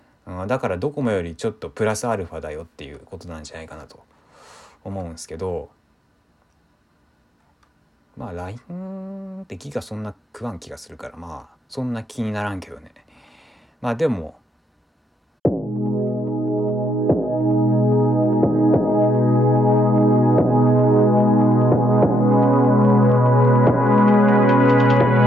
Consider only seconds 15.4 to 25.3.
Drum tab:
HH |x--xx-x-x-xxx---|x--xx-x-x-xxx---|x--xx-x-x-xxx---|x--xx-x-x-xxx---|
BD |o---------------|o------------o--|o---------------|o------------o--|

HH |x--xx-x-x-xxx---|x--xx-x-x-xxx---|
BD |o---------------|o------------o--|